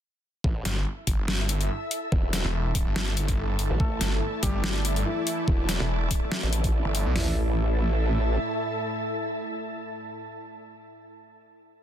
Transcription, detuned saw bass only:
0.65 G1
1.07 G1
2.45 E1
2.87 G1
4.01 G1
4.43 G1
5.80 E1
6.85 G1
7.06 B1

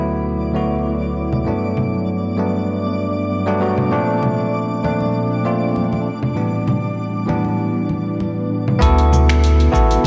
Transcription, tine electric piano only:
Already playing: D2 F#3 A3 B3 E4
0.52 D2 F#3 A3 B3 F#4
1.45 G2 F#3 A3 B3 D4
2.36 G2 F#3 A3 B3 D4
3.46 G2 F#3 A3 B3 D4
3.60 G2 F#3 A3 B3 F#4
3.89 A#2 F3 A3 C4 D4
4.83 A#2 F3 A3 C4 D4
5.44 A#2 F3 A3 C4 F4
6.34 A2 E3 G3 B3 D4
7.26 A2 E3 G3 B3 D4
8.79 B3 E4 F#4 A4
9.72 B3 E4 F#4 A4

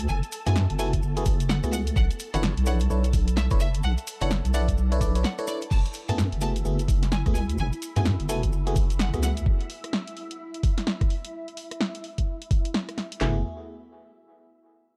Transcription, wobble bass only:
0.09 F#1
0.47 F#2
0.70 F#1
1.02 F#1
1.64 C#2
1.96 B1
2.34 F#1
2.57 B1
2.90 B1
3.51 F#1
3.84 B1
4.21 F#1
4.45 B1
4.77 B1
5.71 F#1
6.09 F#2
6.32 F#1
6.65 F#1
7.26 C#2
7.59 F#1
7.96 F#2
8.20 F#1
8.53 F#1
9.14 C#2
13.21 F#1

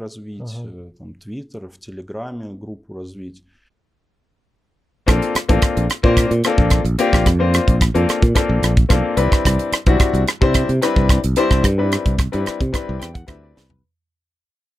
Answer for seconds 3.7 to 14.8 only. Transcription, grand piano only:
5.06 A#3 C4 D4 F4 A4
5.48 A#3 C4 D4 F4 A4
6.03 A#3 C4 D4 F4 C5
6.45 A#3 C4 D4 F4 A4
6.98 A#3 C4 D4 F4 G4
7.39 A#3 C4 D4 F4 C5
7.94 A#3 C4 D4 F4 A4
8.35 A#3 C4 D4 F4 A4
8.89 A#3 C4 D4 F4 A4
9.17 G3 C4 D4 E4 B4
9.87 G3 C4 D4 E4 F#4
10.41 G3 C4 D4 E4 C5
10.81 G3 C4 D4 E4 B4
11.37 G3 C4 D4 E4 C5
11.78 G3 C4 D4 E4 B4
12.32 G3 C4 D4 E4 B4
12.73 G3 C4 D4 E4 B4
12.99 G5
13.14 F#5
13.27 G3 C4 D4 E4 B4 E5
13.43 D5
13.55 B4

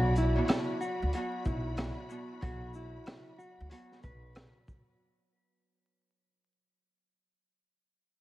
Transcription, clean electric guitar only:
Already playing: F#4
0.18 E4
0.81 F#4
1.15 F#4
1.45 E4
2.43 F#4
2.75 E4
3.38 F#4
3.72 F#4
4.03 B4

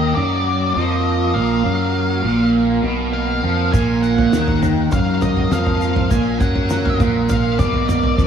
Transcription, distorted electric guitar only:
Already playing: D#3
0.17 F#3
0.76 F3
1.36 A#2
1.65 F#3
2.25 A#2
2.84 B2
3.44 F3
3.74 A#2
4.33 D#3
4.92 F#3
5.51 F3
6.11 A#2
6.39 F#3
6.99 A#2
7.59 B2
8.18 F3

